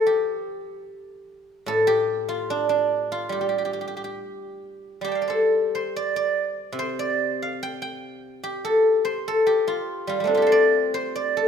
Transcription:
Already playing: F3 F4 A4 C5
0.07 G4
1.66 A2 A4
1.87 G4
2.29 F4
2.50 D4
2.69 D4
3.12 F4
3.29 G3 G4
3.41 G4
3.49 G4
3.58 G4
3.65 G4
3.73 G4
3.81 G4
3.88 G4
3.97 G4
4.04 G4
5.01 G3 G4
5.08 G5 A5
5.15 F5
5.22 D5
5.28 A4 C5
5.75 C5
5.96 D5
6.16 D5
6.72 C3
6.79 C5
6.99 D5
7.42 F5
7.63 G5
7.82 G5
8.44 G4
8.65 A4
9.05 C5
9.28 A4
9.47 G4
9.68 F4
10.07 G3 F4
10.20 G3 A3
10.25 C4 D4
10.34 F4 G4
10.42 A4
10.47 C5
10.52 D5
10.94 C5
11.16 D5
11.37 C5

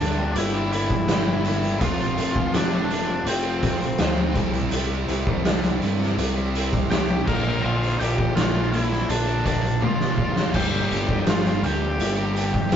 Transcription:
Already playing: G2 D3 D4 D5
0.00 D2 G2 D3 G3 A#3 D4 G4, closed hi-hat
0.17 G3 A#3 D4 G4, muted distorted electric guitar stroke
0.35 G1 G3 A#3 D4 E4 G4 E5, closed hi-hat
0.53 G3 A#3 D4 G4
0.72 G3 A#3 D4 E4 G4 E5, closed hi-hat
0.90 muted distorted electric guitar stroke, kick, closed hi-hat
1.06 G1 G2 D3 G3 A#3 D4 G4, snare, closed hi-hat
1.25 G3 A#3 D4 G4
1.42 G3 A#3 D4 G4, closed hi-hat
1.61 G3 A#3 D4 G4, closed hi-hat
1.78 F1 F2 C3 F3 A3 C4 F4, kick, closed hi-hat
1.84 F5
2.00 closed hi-hat
2.15 F1 F3 A3 C4 F4, closed hi-hat
2.36 kick
2.51 F1 F2 C3 F3 A3 C4 D4 F4, snare, closed hi-hat
2.56 D5
2.71 F3 A3 C4 F4
2.89 F2 C3 F3 A3 C4 F4, muted overdriven electric guitar stroke, closed hi-hat
3.06 F3 A3 C4 F4, muted distorted electric guitar stroke
3.25 F1 F3 A3 C4 F4, closed hi-hat
3.29 C5
3.43 F3 A3 C4 F4
3.62 F1 F3 A3 C4 F4, kick, closed hi-hat
3.81 muted distorted electric guitar stroke, closed hi-hat
3.98 D2 F2 C3 F3 A3 C4 F4, snare, closed hi-hat
4.17 F3 A3 C4 F4
4.35 C2 C3 G3 C4 E4, kick, closed hi-hat
4.53 G3 C4 E4, closed hi-hat
4.70 C2 C3 G3 C4 E4, closed hi-hat
5.08 C2 C3 G3 C4 E4, closed hi-hat
5.27 kick
5.44 C2 C3 G3 C4 E4, snare, closed hi-hat
5.62 G3 C4 E4, closed hi-hat
5.80 G2 C3 G3 C4 E4, muted overdriven electric guitar stroke, closed hi-hat
5.99 G3 C4 E4, muted distorted electric guitar stroke, snare
6.17 C2 C3 G3 C4 E4, closed hi-hat
6.36 G3 C4 E4
6.54 C3 G3 C4 E4, closed hi-hat
6.72 muted distorted electric guitar stroke, kick, closed hi-hat
6.90 C2 C3 G3 C4 E4 G4 G5, snare, closed hi-hat
7.08 G3 C4 E4
7.26 A#1 A#2 D3 F3 A#3 D4 A#4 A#5, kick, crash
7.44 F3 A#3 D4
7.62 A#1 A#2 D3 F3 A#3 D4 F4 F5
7.83 closed hi-hat
7.98 A#1 D3 F3 A#3 D4 G4 G5, closed hi-hat
8.18 kick
8.35 A#1 A#2 D3 F3 A#3 D4 F4 F5, snare, closed hi-hat
8.54 F3 A#3 D4
8.71 D3 F3 A#3 D4 E4 E5, muted overdriven electric guitar stroke, closed hi-hat
8.91 F3 A#3 D4, muted distorted electric guitar stroke, snare
9.08 A#1 D3 F3 A#3 D4 D5, closed hi-hat
9.27 F3 A#3 D4
9.45 A#1 A#2 D3 F3 A#3 D4 D5, kick, closed hi-hat
9.63 muted distorted electric guitar stroke, closed hi-hat
9.81 F1 A#2 D3 F3 A#3 D4 F4 F5, high tom
10.00 F3 A#3 D4, snare
10.18 D3 F3 A#3, kick
10.22 D4
10.36 F3 A#3 D4, snare
10.54 G1 G2 D3 G3 A#3 D4 G4 G5, kick, crash
10.90 G1 D3 G3 A#3 D4, closed hi-hat
11.09 kick
11.26 G1 G2 D3 G3 A#3 D4 F4 F5, snare, closed hi-hat
11.46 G3 A#3 D4, closed hi-hat
11.62 D2 G2 D3 G3 A#3 D4 G4 G5, muted overdriven electric guitar stroke, closed hi-hat
11.80 A#3 D4, muted distorted electric guitar stroke
11.84 G3
11.99 G1 D3 G3 A#3 D4, closed hi-hat
12.17 G3 A#3 D4
12.33 D3 G3 A#3 D4, closed hi-hat
12.52 muted distorted electric guitar stroke, kick, closed hi-hat
12.71 G1 G2 D3 G3 A#3 D4, snare, closed hi-hat

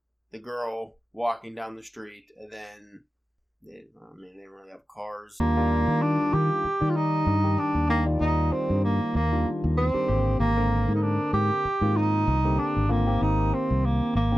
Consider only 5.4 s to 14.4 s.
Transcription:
5.40 D#2 D#3 G3 A#3 D4 F4
5.57 D#3 G3 D4 F4
5.87 D#3
6.02 D4
6.33 D#3 G4
6.64 muted fretless electric bass stroke
6.81 D#3 G3 G4 D5
6.90 F4
6.96 D#4
7.26 G2
7.44 D#3 G3 D4 G4
7.59 D4
7.74 D#2
7.89 D#3 G3 A#3 D4 G4
8.06 D#3 G3 F4 D5
8.21 D#2 D#4
8.52 C4
8.70 G2
8.85 A#3
9.15 D#2 A#3
9.32 D#3 G3 D4 F4
9.64 D#2
9.77 C4
9.94 D#3 G3 D4 G4, muted fretless electric bass stroke
10.08 G#1 D3 A#3 C4 G4
10.40 G#1 A#3
10.57 D3 A#3 C4 A#4
10.88 G#2
10.95 D#4
11.02 D4
11.33 G#2 G4
11.65 muted fretless electric bass stroke
11.81 G#2 D#3 A#3 C4 F4
11.97 D#4
12.27 C2
12.45 D3 A#3 C4 G4
12.59 D4
12.76 G#1
12.89 D3 A#3 C4 F4
13.07 D#3 A#3 C4 G4
13.21 G#1 D#4
13.54 C4
13.70 C2
13.85 A#3
14.15 G#1 A#3
14.32 D3 A#3 C4 G4

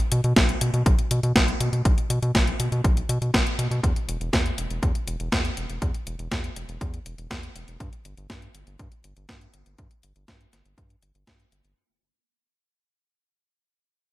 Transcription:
0.12 B2, closed hi-hat
0.24 B2, closed hi-hat
0.36 B1, kick, snare, closed hi-hat
0.49 closed hi-hat
0.61 B2, closed hi-hat
0.74 B2, closed hi-hat
0.86 B1, kick, closed hi-hat
0.99 closed hi-hat
1.11 B2, closed hi-hat
1.23 B2, closed hi-hat
1.36 B1, kick, snare, closed hi-hat
1.48 closed hi-hat
1.60 B2, closed hi-hat
1.73 B2, closed hi-hat
1.85 B1, kick, closed hi-hat
1.98 closed hi-hat
2.10 B2, closed hi-hat
2.22 B2, closed hi-hat
2.35 B1, kick, snare, closed hi-hat
2.47 closed hi-hat
2.60 B2, closed hi-hat
2.72 B2, closed hi-hat
2.84 B1, kick, closed hi-hat
2.97 closed hi-hat
3.09 B2, closed hi-hat
3.22 B2, closed hi-hat
3.34 B1, kick, snare, closed hi-hat
3.47 closed hi-hat
3.59 B2, closed hi-hat
3.71 B2, closed hi-hat
3.83 E2, kick, closed hi-hat
3.96 closed hi-hat
4.08 E1, closed hi-hat
4.21 E1, closed hi-hat
4.33 E2, kick, snare, closed hi-hat
4.46 closed hi-hat
4.58 E1, closed hi-hat
4.70 E1, closed hi-hat
4.83 E2, kick, closed hi-hat
4.95 closed hi-hat
5.07 E1, closed hi-hat
5.20 E1, closed hi-hat
5.32 E2, kick, snare, closed hi-hat
5.45 closed hi-hat
5.57 E1, closed hi-hat
5.69 E1, closed hi-hat
5.82 E2, kick, closed hi-hat
5.94 closed hi-hat
6.07 E1, closed hi-hat
6.19 E1, closed hi-hat
6.31 E2, kick, snare, closed hi-hat
6.44 closed hi-hat
6.56 E1, closed hi-hat
6.69 E1, closed hi-hat
6.81 E2, kick, closed hi-hat
6.94 closed hi-hat
7.06 E1, closed hi-hat
7.18 E1, closed hi-hat
7.31 E2, kick, snare, closed hi-hat
7.43 closed hi-hat
7.55 E1, closed hi-hat
7.68 E1, closed hi-hat
7.80 G2, kick, closed hi-hat
7.93 closed hi-hat
8.05 G1, closed hi-hat
8.17 G1, closed hi-hat
8.30 G2, kick, snare, closed hi-hat
8.42 closed hi-hat
8.55 G1, closed hi-hat
8.67 G1, closed hi-hat
8.79 G2, kick, closed hi-hat
8.92 closed hi-hat
9.04 G1, closed hi-hat
9.17 G1, closed hi-hat
9.29 G2, kick, snare, closed hi-hat
9.41 closed hi-hat
9.54 G1, closed hi-hat
9.66 G1, closed hi-hat
9.78 G2, kick, closed hi-hat
9.91 closed hi-hat
10.03 G1, closed hi-hat
10.16 G1, closed hi-hat
10.28 G2, kick, snare, closed hi-hat
10.41 closed hi-hat
10.53 G1, snare, closed hi-hat
10.65 G1, closed hi-hat
10.78 G2, kick, closed hi-hat
10.90 closed hi-hat
11.02 G1, closed hi-hat
11.15 G1, closed hi-hat
11.27 G2, kick, snare, closed hi-hat
11.40 closed hi-hat
11.52 G1, closed hi-hat
11.64 G1, closed hi-hat

